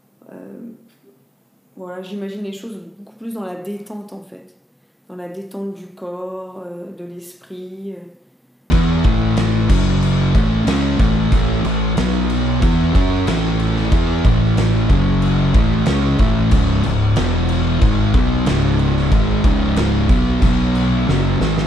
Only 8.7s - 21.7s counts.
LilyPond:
<<
  \new Staff \with { instrumentName = "Distorted electric guitar" } { \clef bass \time 4/4 \key a \lydian \tempo 4 = 92 <e b e'>8 <a, e a>4 <fis, cis fis>4 <a, e a>8 <cis gis cis'>8 <a, e a>8 | <a, e a>8 <a, e>8 <b, fis b>4 <e b e'>8 <fis cis' fis'>8 <a, e a>4 | <e b e'>8 <a, e a>4 <fis, cis fis>4 <a, e a>8 <cis gis cis'>8 <a, e a>8 | <cis, gis, cis>8 <cis, gis,>8 <e, b, e>4 <gis, dis gis>8 <b, fis b>8 <cis, gis, cis>4 |
<gis, dis gis>8 <cis, gis, cis>4 <b, fis b>8 <b, fis b>4 <fis, cis fis>8 <gis, dis gis>8 | }
  \new Staff \with { instrumentName = "Distorted electric guitar" } { \clef bass \time 4/4 \key a \lydian <e b e'>8 <a, e a>4 <fis, cis fis>4 <a, e a>8 <cis gis cis'>8 <a, e a>8 | <a, e a>8 <a, e>8 <b, fis b>4 <e b e'>8 <fis cis' fis'>8 <a, e a>4 | <e b e'>8 <a, e a>4 <fis, cis fis>4 <a, e a>8 <cis gis cis'>8 <a, e a>8 | <cis, gis, cis>8 <cis, gis,>8 <e, b, e>4 <gis, dis gis>8 <b, fis b>8 <cis, gis, cis>4 |
<gis, dis gis>8 <cis, gis, cis>4 <b, fis b>8 <b, fis b>4 <fis, cis fis>8 <gis, dis gis>8 | }
  \new Staff \with { instrumentName = "Fingered electric bass" } { \clef bass \time 4/4 \key a \lydian e,8 a,,4 fis,,4 a,,8 cis,8 a,,8 | a,,8 a,,8 b,,4 e,8 fis,8 a,,4 | e,8 a,,4 fis,,4 a,,8 cis,8 a,,8 | cis,,8 cis,,8 e,,4 gis,,8 b,,8 cis,,4 |
gis,,8 cis,,4 b,,8 b,,4 fis,,8 gis,,8 | }
  \new DrumStaff \with { instrumentName = "Drums" } \drummode { \time 4/4 <cymc bd>8 <cymc bd>8 <cymc sn>8 <cymc bd>8 cymc8 <cymc bd>8 <cymc sn>8 <cymc bd>8 | <cymc bd>8 cymc8 <cymc sn>8 cymc8 <cymc bd>8 <cymc bd>8 <cymc sn>8 cymc16 sn16 | <cymc bd>8 <cymc bd>8 <cymc sn>8 <cymc bd>8 cymc8 <cymc bd>8 <cymc sn>8 <cymc bd>8 | <cymc bd>8 cymc8 <cymc sn>8 cymc8 <cymc bd>8 <cymc bd>8 <cymc sn>8 cymc16 sn16 |
<cymc bd>8 <cymc bd>8 <cymc sn>8 <cymc bd>8 <cymc bd>8 cymc8 sn8 sn16 sn16 | }
>>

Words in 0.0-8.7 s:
euh, voilà, j'imagine les choses beaucoup plus dans la détente en fait. Dans la détente du corps, de l'esprit.